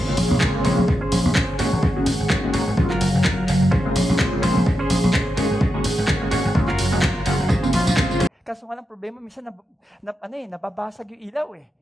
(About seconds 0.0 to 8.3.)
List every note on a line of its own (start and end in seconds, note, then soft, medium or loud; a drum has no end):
0.00 1.57 C#4 medium
0.00 2.74 G#4 medium
0.00 1.57 C6 medium
0.07 0.14 C#3 medium
0.07 0.15 G#3 medium
0.07 0.15 A#3 medium
0.07 0.15 C4 medium
0.07 0.15 F4 loud
0.17 0.25 A#1 medium
0.17 muted clean electric guitar stroke soft
0.17 open hi-hat loud
0.30 0.37 A#1 medium
0.40 0.49 A#2 medium
0.40 0.52 C#3 medium
0.40 0.52 G#3 medium
0.40 0.52 A#3 medium
0.40 0.52 C4 medium
0.40 0.54 C#4 medium
0.40 0.53 F4 medium
0.40 0.54 G#4 medium
0.40 0.55 A#4 medium
0.40 kick loud
0.40 clap loud
0.54 0.63 C#3 medium
0.54 0.63 G#3 medium
0.54 0.63 A#3 medium
0.54 0.63 C4 medium
0.54 0.63 F4 medium
0.64 0.73 A#1 medium
0.64 0.79 C#3 medium
0.64 0.79 G#3 medium
0.64 0.80 A#3 medium
0.64 0.80 C4 medium
0.64 0.83 C#4 medium
0.64 0.80 F4 loud
0.64 0.83 G#4 medium
0.64 0.83 C5 medium
0.64 open hi-hat medium
0.78 0.84 A#1 medium
0.88 0.96 A#2 medium
0.88 kick loud
1.01 1.18 C#4 loud
1.01 1.19 G#4 loud
1.01 1.19 C5 loud
1.12 1.20 A#1 medium
1.12 open hi-hat loud
1.25 1.31 A#1 medium
1.35 1.43 A#2 medium
1.35 1.54 C#4 medium
1.35 1.54 G#4 medium
1.35 1.54 C5 medium
1.35 kick loud
1.35 clap loud
1.59 1.67 G#1 medium
1.59 1.68 D#3 medium
1.59 1.68 G#3 medium
1.59 1.68 A#3 medium
1.59 1.69 C#4 medium
1.59 1.69 F4 medium
1.59 1.98 F#4 medium
1.59 1.98 G#4 medium
1.59 1.99 C#5 loud
1.59 2.76 F#5 medium
1.59 2.76 C#6 medium
1.59 open hi-hat loud
1.72 1.79 G#1 medium
1.83 1.91 G#2 loud
1.83 kick loud
1.96 2.08 D#3 medium
1.96 2.08 G#3 medium
1.96 2.08 A#3 medium
1.96 2.08 C#4 medium
1.96 2.08 F#4 medium
2.06 2.14 G#1 medium
2.06 muted clean electric guitar stroke soft
2.06 open hi-hat loud
2.20 2.26 G#1 medium
2.30 2.38 G#2 medium
2.30 2.39 D#3 medium
2.30 2.39 G#3 medium
2.30 2.39 A#3 medium
2.30 2.40 C#4 medium
2.30 2.43 F#4 medium
2.30 2.40 F#4 medium
2.30 2.43 G#4 medium
2.30 2.44 C#5 loud
2.30 kick loud
2.30 clap loud
2.43 2.50 D#3 medium
2.43 2.50 G#3 medium
2.43 2.51 A#3 medium
2.43 2.51 C#4 medium
2.43 2.51 F#4 loud
2.53 2.62 G#1 medium
2.53 2.63 D#3 medium
2.53 2.63 G#3 medium
2.53 2.63 A#3 medium
2.53 2.63 C#4 medium
2.53 2.72 F#4 medium
2.53 2.63 F#4 medium
2.53 2.72 G#4 medium
2.53 2.72 C#5 medium
2.53 open hi-hat medium
2.67 2.73 G#1 medium
2.77 2.85 F#2 medium
2.77 3.71 F#3 medium
2.77 2.92 F#3 loud
2.77 2.92 G#3 medium
2.77 2.92 A#3 medium
2.77 2.92 C#4 medium
2.77 2.92 F4 loud
2.77 3.71 F5 medium
2.77 3.71 A#5 medium
2.77 kick loud
2.90 3.07 F4 loud
2.90 3.08 F#4 loud
2.90 3.08 A#4 loud
2.90 clap soft
3.01 3.09 F#1 medium
3.01 open hi-hat loud
3.14 3.21 F#1 medium
3.24 3.33 F#2 medium
3.24 3.43 F4 medium
3.24 3.43 F#4 medium
3.24 3.43 A#4 loud
3.24 kick loud
3.24 clap loud
3.48 3.56 F#1 medium
3.48 open hi-hat loud
3.61 3.68 F#1 medium
3.61 muted clean electric guitar stroke soft
3.71 3.80 A#2 loud
3.71 3.85 C#4 loud
3.71 5.35 C#4 medium
3.71 6.52 G#4 medium
3.71 3.85 G#4 loud
3.71 3.86 C5 loud
3.71 5.35 C6 loud
3.71 kick loud
3.85 3.92 C#3 medium
3.85 3.92 G#3 medium
3.85 3.92 A#3 medium
3.85 3.92 C4 medium
3.85 3.93 F4 loud
3.95 4.03 A#1 medium
3.95 muted clean electric guitar stroke soft
3.95 open hi-hat loud
4.09 4.15 A#1 loud
4.19 4.27 A#2 medium
4.19 4.30 C#3 medium
4.19 4.30 G#3 medium
4.19 4.30 A#3 medium
4.19 4.30 C4 medium
4.19 4.32 C#4 medium
4.19 4.31 F4 medium
4.19 4.32 G#4 medium
4.19 4.33 C5 loud
4.19 kick loud
4.19 clap loud
4.32 4.41 C#3 medium
4.32 4.41 G#3 medium
4.32 4.41 A#3 medium
4.32 4.41 C4 medium
4.32 4.41 F4 medium
4.42 4.51 A#1 medium
4.42 4.57 C#3 medium
4.42 4.57 G#3 medium
4.42 4.57 A#3 medium
4.42 4.57 C4 medium
4.42 4.61 C#4 medium
4.42 4.57 F4 loud
4.42 4.61 G#4 medium
4.42 4.61 C5 loud
4.42 open hi-hat medium
4.56 4.62 A#1 medium
4.66 4.74 A#2 medium
4.66 kick loud
4.79 4.96 C#4 loud
4.79 4.97 G#4 loud
4.79 4.97 C5 loud
4.90 4.98 A#1 medium
4.90 open hi-hat loud
5.03 5.10 A#1 medium
5.13 5.22 A#2 medium
5.13 5.32 C#4 medium
5.13 5.32 G#4 medium
5.13 5.32 C5 medium
5.13 kick loud
5.13 clap loud
5.37 5.45 G#1 medium
5.37 5.46 D#3 medium
5.37 5.46 G#3 medium
5.37 5.47 A#3 medium
5.37 5.47 C#4 medium
5.37 5.47 F4 medium
5.37 5.76 F#4 medium
5.37 5.76 G#4 medium
5.37 5.77 C#5 loud
5.37 6.54 F#5 medium
5.37 6.54 C#6 medium
5.37 open hi-hat loud
5.51 5.57 G#1 medium
5.61 5.69 G#2 medium
5.61 kick loud
5.74 5.86 D#3 medium
5.74 5.86 G#3 medium
5.74 5.86 A#3 medium
5.74 5.86 C#4 medium
5.74 5.86 F#4 loud
5.84 5.93 G#1 medium
5.84 muted clean electric guitar stroke soft
5.84 open hi-hat loud
5.98 6.04 G#1 medium
6.07 6.16 G#2 medium
6.07 6.17 D#3 medium
6.07 6.17 G#3 medium
6.07 6.17 A#3 medium
6.07 6.17 C#4 medium
6.07 6.21 F#4 medium
6.07 6.18 F#4 medium
6.07 6.21 G#4 medium
6.07 6.22 C#5 loud
6.07 kick loud
6.07 clap loud
6.21 6.28 D#3 medium
6.21 6.28 G#3 medium
6.21 6.29 A#3 medium
6.21 6.29 C#4 medium
6.21 6.29 F#4 loud
6.31 6.40 G#1 medium
6.31 6.41 D#3 medium
6.31 6.41 G#3 medium
6.31 6.41 A#3 medium
6.31 6.41 C#4 medium
6.31 6.50 F#4 medium
6.31 6.41 F#4 medium
6.31 6.50 G#4 medium
6.31 6.50 C#5 loud
6.31 open hi-hat medium
6.45 6.51 G#1 medium
6.55 6.80 F#2 medium
6.55 6.69 F#3 loud
6.55 7.49 F#3 medium
6.55 6.69 G#3 medium
6.55 6.70 A#3 medium
6.55 6.70 C#4 medium
6.55 6.70 F4 loud
6.55 7.49 F5 medium
6.55 7.49 A#5 medium
6.55 kick loud
6.68 6.85 F4 loud
6.68 6.85 F#4 loud
6.68 6.86 A#4 loud
6.68 clap soft
6.79 6.87 F#1 medium
6.79 open hi-hat loud
6.92 6.98 F#1 medium
6.92 6.99 F#3 medium
6.92 6.99 G#3 medium
6.92 6.99 A#3 medium
6.92 6.99 C#4 medium
6.92 6.99 F#4 medium
7.02 7.10 F#2 medium
7.02 7.21 F4 medium
7.02 7.21 F#4 medium
7.02 7.21 A#4 medium
7.02 7.24 A#5 medium
7.02 kick loud
7.02 clap loud
7.26 7.34 F#1 medium
7.26 7.35 F#3 medium
7.26 7.35 G#3 medium
7.26 7.35 A#3 medium
7.26 7.36 C#4 medium
7.26 7.36 F4 medium
7.26 7.48 F#5 medium
7.26 open hi-hat loud
7.39 7.46 F#1 medium
7.39 muted clean electric guitar stroke soft
7.49 7.58 A#2 loud
7.49 7.62 C#4 loud
7.49 8.27 C#4 medium
7.49 7.63 G#4 loud
7.49 8.27 C5 medium
7.49 7.63 C5 loud
7.49 8.27 G#5 loud
7.49 kick loud
7.49 tambourine medium
7.62 7.70 C#3 medium
7.62 7.70 G#3 medium
7.62 7.70 A#3 medium
7.62 7.70 C4 medium
7.62 7.70 F4 loud
7.62 tambourine soft
7.72 7.81 A#1 medium
7.72 7.84 F4 medium
7.72 muted clean electric guitar stroke soft
7.72 open hi-hat loud
7.87 7.93 A#1 medium
7.87 8.27 F4 loud
7.87 tambourine medium
7.96 8.05 A#2 medium
7.96 8.08 C#3 medium
7.96 8.08 G#3 medium
7.96 8.08 A#3 medium
7.96 8.08 C4 medium
7.96 8.10 C#4 medium
7.96 8.08 F4 medium
7.96 8.10 G#4 medium
7.96 8.11 C5 loud
7.96 kick loud
7.96 clap loud
7.96 tambourine medium
8.10 8.19 C#3 medium
8.10 8.19 G#3 medium
8.10 8.19 A#3 medium
8.10 8.19 C4 medium
8.10 8.19 F4 medium
8.10 tambourine soft
8.20 8.27 A#1 medium
8.20 8.27 C#3 loud
8.20 8.27 G#3 medium
8.20 8.27 A#3 medium
8.20 8.27 C4 medium
8.20 8.27 C#4 medium
8.20 8.27 F4 loud
8.20 8.27 G#4 medium
8.20 8.27 C5 loud
8.20 open hi-hat medium